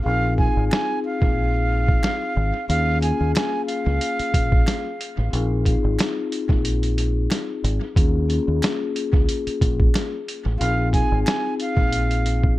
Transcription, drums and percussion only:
0.38 kick
0.71 finger snap, snare
1.22 kick
1.88 kick
2.03 finger snap, snare
2.70 closed hi-hat
3.02 closed hi-hat
3.35 finger snap, snare, closed hi-hat
3.68 closed hi-hat
4.01 closed hi-hat
4.19 closed hi-hat
4.34 kick, closed hi-hat
4.52 kick
4.66 finger snap, snare, closed hi-hat
5.01 closed hi-hat
5.33 closed hi-hat
5.66 kick, closed hi-hat
5.99 finger snap, snare, closed hi-hat
6.32 closed hi-hat
6.49 kick
6.65 closed hi-hat
6.83 closed hi-hat
6.98 closed hi-hat
7.30 finger snap, snare, closed hi-hat
7.64 closed hi-hat
7.96 kick, closed hi-hat
8.30 closed hi-hat
8.62 finger snap, snare, closed hi-hat
8.96 closed hi-hat
9.13 kick
9.29 closed hi-hat
9.47 closed hi-hat
9.61 kick, closed hi-hat
9.80 kick
9.94 finger snap, snare, closed hi-hat
10.28 closed hi-hat
10.61 closed hi-hat
10.93 kick, closed hi-hat
11.26 finger snap, snare, closed hi-hat
11.60 closed hi-hat
11.77 kick
11.92 closed hi-hat
12.11 closed hi-hat
12.26 closed hi-hat
12.44 kick

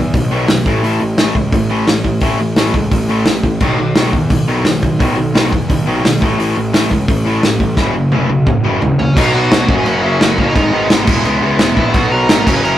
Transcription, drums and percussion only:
0.14 kick, open hi-hat
0.48 snare, open hi-hat
0.66 kick
0.84 open hi-hat
1.18 snare, open hi-hat
1.35 kick
1.52 kick, open hi-hat
1.87 snare, open hi-hat
2.04 kick
2.20 kick, open hi-hat
2.56 snare, open hi-hat
2.74 kick
2.92 kick, open hi-hat
3.25 snare, open hi-hat
3.43 kick
3.60 kick, crash
3.95 snare, open hi-hat
4.13 kick
4.30 kick, open hi-hat
4.65 snare, open hi-hat
4.83 kick
5.00 kick, open hi-hat
5.35 snare, open hi-hat
5.53 kick
5.70 kick, open hi-hat
6.05 snare, open hi-hat
6.22 kick
6.40 open hi-hat
6.74 snare, open hi-hat
6.91 kick
7.08 kick, open hi-hat
7.43 snare, open hi-hat
7.60 kick
7.77 kick, snare
8.12 high tom
8.47 kick, mid tom
8.64 mid tom
8.82 floor tom
9.00 floor tom
9.17 kick, crash
9.51 snare, crash
9.69 kick
9.86 crash
10.21 snare, crash
10.38 kick
10.56 kick, crash
10.90 snare, crash
11.07 kick, crash
11.25 crash
11.59 snare, crash
11.77 kick
11.94 kick, crash
12.29 snare, crash
12.47 kick, crash
12.65 crash

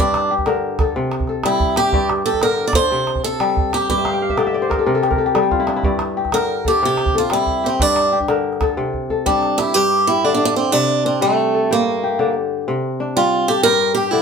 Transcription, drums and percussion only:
0.14 calabash click
0.30 calabash click
0.38 calabash thump, calabash click
0.46 calabash click
0.55 calabash click
0.79 calabash thump, calabash click
0.96 calabash click
1.12 calabash click
1.20 calabash thump
1.27 calabash click
1.44 calabash click
1.52 calabash click
1.60 calabash thump, calabash click
1.69 calabash click
1.76 calabash click
1.84 calabash click
1.93 calabash thump, calabash click
2.10 calabash click
2.33 calabash thump, calabash click
2.42 calabash click
2.73 calabash thump, calabash click
2.90 calabash click
3.07 calabash click
3.15 calabash thump
3.40 calabash click
3.57 calabash thump
3.73 calabash click
3.82 calabash click
3.89 calabash thump, calabash click
4.05 calabash click
4.29 calabash thump, calabash click
4.38 calabash click
4.47 calabash click
4.71 calabash thump, calabash click
4.87 calabash click
5.03 calabash click
5.11 calabash thump
5.35 calabash click
5.51 calabash thump
5.67 calabash click
5.75 calabash click
5.83 calabash thump, calabash click
5.99 calabash click
6.25 calabash thump, calabash click
6.32 calabash click
6.41 calabash click
6.65 calabash thump
6.81 calabash click
6.97 calabash click
7.06 calabash thump
7.30 calabash click
7.46 calabash thump
7.71 calabash click
7.80 calabash thump, calabash click
7.96 calabash click
8.20 calabash thump
8.28 calabash click
8.53 calabash click
8.61 calabash thump, calabash click
8.70 calabash click
8.94 calabash thump
9.10 calabash thump
9.26 calabash thump
9.43 calabash click
9.59 calabash click

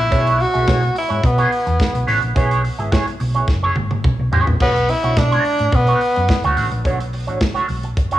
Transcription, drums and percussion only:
0.12 kick, closed hi-hat
0.27 closed hi-hat
0.40 open hi-hat
0.55 closed hi-hat
0.67 kick, snare, closed hi-hat
0.83 closed hi-hat
0.96 open hi-hat
1.10 closed hi-hat
1.23 kick, closed hi-hat
1.38 closed hi-hat
1.52 open hi-hat
1.67 closed hi-hat
1.79 kick, snare, closed hi-hat
1.95 closed hi-hat
2.08 open hi-hat
2.22 closed hi-hat
2.36 kick, closed hi-hat
2.51 closed hi-hat
2.65 open hi-hat
2.80 closed hi-hat
2.92 kick, snare, closed hi-hat
3.07 closed hi-hat
3.20 open hi-hat
3.34 closed hi-hat
3.48 kick, snare
3.76 high tom
3.91 high tom
4.04 kick, mid tom
4.33 floor tom
4.47 floor tom
4.60 kick, crash
4.76 closed hi-hat
4.89 open hi-hat
5.04 closed hi-hat
5.17 kick, snare, closed hi-hat
5.32 closed hi-hat
5.45 open hi-hat
5.59 closed hi-hat
5.72 kick, closed hi-hat
5.87 closed hi-hat
6.01 open hi-hat
6.16 closed hi-hat
6.28 kick, snare, closed hi-hat
6.44 closed hi-hat
6.57 open hi-hat
6.72 closed hi-hat
6.85 kick, closed hi-hat
7.00 closed hi-hat
7.13 open hi-hat
7.28 closed hi-hat
7.41 kick, snare, closed hi-hat
7.56 closed hi-hat
7.69 open hi-hat
7.83 closed hi-hat
7.97 kick, closed hi-hat
8.11 closed hi-hat

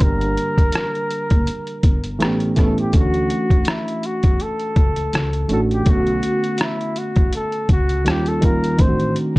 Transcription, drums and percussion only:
0.00 kick, closed hi-hat
0.21 closed hi-hat
0.37 closed hi-hat
0.58 kick, closed hi-hat
0.72 cross-stick, closed hi-hat
0.95 closed hi-hat
1.10 closed hi-hat
1.30 kick, closed hi-hat
1.47 closed hi-hat
1.67 closed hi-hat
1.83 kick, closed hi-hat
2.04 closed hi-hat
2.20 cross-stick, closed hi-hat
2.40 closed hi-hat
2.56 kick, cross-stick, closed hi-hat
2.78 closed hi-hat
2.93 kick, closed hi-hat
3.14 closed hi-hat
3.30 closed hi-hat
3.50 kick, closed hi-hat
3.65 cross-stick, closed hi-hat
3.88 closed hi-hat
4.03 closed hi-hat
4.23 kick, closed hi-hat
4.40 closed hi-hat
4.60 closed hi-hat
4.76 kick, closed hi-hat
4.96 closed hi-hat
5.13 cross-stick, closed hi-hat
5.33 closed hi-hat
5.49 closed hi-hat
5.71 closed hi-hat
5.86 kick, closed hi-hat
6.07 closed hi-hat
6.23 closed hi-hat
6.44 closed hi-hat
6.58 cross-stick, closed hi-hat
6.81 closed hi-hat
6.96 closed hi-hat
7.16 kick, closed hi-hat
7.33 closed hi-hat
7.52 closed hi-hat
7.69 kick, closed hi-hat
7.89 closed hi-hat
8.06 cross-stick, closed hi-hat
8.26 closed hi-hat
8.42 kick, closed hi-hat
8.64 closed hi-hat
8.79 kick, closed hi-hat
9.00 closed hi-hat
9.16 closed hi-hat

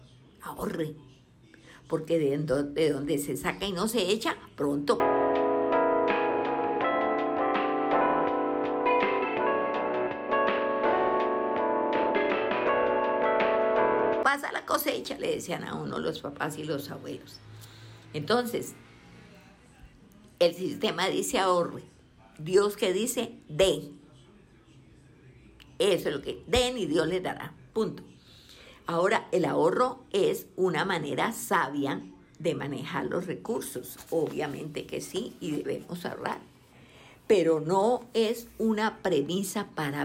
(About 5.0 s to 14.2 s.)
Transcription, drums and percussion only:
5.35 closed hi-hat
5.72 closed hi-hat
6.08 snare, closed hi-hat
6.45 closed hi-hat
6.64 kick
6.81 kick, closed hi-hat
7.01 closed hi-hat
7.18 closed hi-hat
7.37 kick, closed hi-hat
7.54 snare, closed hi-hat
7.91 closed hi-hat
8.27 kick, closed hi-hat
8.64 kick, closed hi-hat
9.00 snare, closed hi-hat
9.37 kick, closed hi-hat
9.74 closed hi-hat
9.94 closed hi-hat
10.11 kick, closed hi-hat
10.31 closed hi-hat
10.47 snare, closed hi-hat
10.84 open hi-hat
11.20 closed hi-hat
11.56 kick, closed hi-hat
11.93 snare, closed hi-hat
12.15 snare
12.30 snare, closed hi-hat
12.51 snare
12.66 kick, closed hi-hat, shaker
12.86 closed hi-hat, shaker
13.04 closed hi-hat
13.22 kick, closed hi-hat, shaker
13.40 finger snap, snare, closed hi-hat, shaker
13.60 shaker
13.75 closed hi-hat, shaker
13.98 shaker
14.12 kick, closed hi-hat, shaker

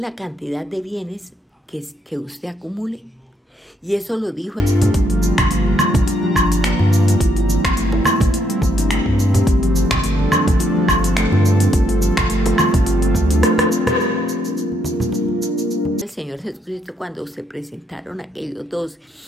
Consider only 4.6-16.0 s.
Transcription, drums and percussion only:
4.67 cabasa
4.82 open hi-hat, low conga, cabasa
4.94 kick, open hi-hat, cabasa
5.10 open hi-hat
5.23 cabasa
5.38 finger snap, kick, open hi-hat, low conga, cabasa, low woodblock
5.51 open hi-hat, cabasa
5.66 high conga
5.79 high conga, cabasa, low woodblock
5.94 kick, open hi-hat, low conga, cabasa
6.07 open hi-hat, muted conga, cabasa
6.23 high conga
6.36 kick, cabasa, low woodblock
6.52 open hi-hat, cabasa
6.64 finger snap, open hi-hat, cabasa
6.79 high conga
6.93 cabasa
7.08 open hi-hat, cabasa
7.20 kick, open hi-hat, cabasa
7.36 open hi-hat
7.50 cabasa
7.65 finger snap, kick, open hi-hat, cabasa, low woodblock
7.77 open hi-hat, cabasa
7.92 muted conga, high conga
8.05 muted conga, high conga, cabasa, low woodblock
8.20 kick, open hi-hat, low conga, cabasa
8.34 open hi-hat, cabasa
8.50 open hi-hat
8.62 kick, high conga, cabasa
8.78 open hi-hat, cabasa
8.91 finger snap, open hi-hat, cabasa
9.06 kick
9.19 cabasa
9.34 open hi-hat, low conga, cabasa
9.47 kick, open hi-hat, cabasa
9.63 open hi-hat
9.76 cabasa
9.91 finger snap, kick, open hi-hat, low conga, cabasa, low woodblock
10.04 open hi-hat, cabasa
10.19 high conga
10.32 high conga, cabasa, low woodblock
10.47 kick, open hi-hat, low conga, cabasa
10.60 open hi-hat, muted conga, cabasa
10.77 high conga
10.88 kick, cabasa, low woodblock
11.04 open hi-hat, cabasa
11.17 finger snap, open hi-hat, cabasa
11.33 high conga
11.46 cabasa
11.60 open hi-hat, cabasa
11.73 kick, open hi-hat, cabasa
11.89 open hi-hat
12.02 high conga, cabasa
12.17 finger snap, kick, open hi-hat, low conga, cabasa, low woodblock
12.30 open hi-hat, cabasa
12.45 open hi-hat, muted conga, high conga
12.58 muted conga, high conga, cabasa, low woodblock
12.74 kick, open hi-hat, low conga, cabasa
12.86 open hi-hat, cabasa
13.02 open hi-hat
13.15 kick, high conga, cabasa
13.31 open hi-hat, cabasa
13.43 cross-stick, open hi-hat, cabasa
13.58 cross-stick, open hi-hat, high conga
13.72 cabasa
13.87 cross-stick, open hi-hat, low conga, cabasa
14.00 cabasa
14.29 cabasa
14.45 cabasa
14.57 cabasa
14.72 high conga
14.84 high conga, cabasa
15.00 low conga, cabasa
15.12 muted conga, cabasa
15.28 high conga
15.42 cabasa
15.58 cabasa
15.71 cabasa
15.85 high conga

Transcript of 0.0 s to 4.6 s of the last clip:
la cantidad de bienes que, que usted acumule. Y eso lo dijo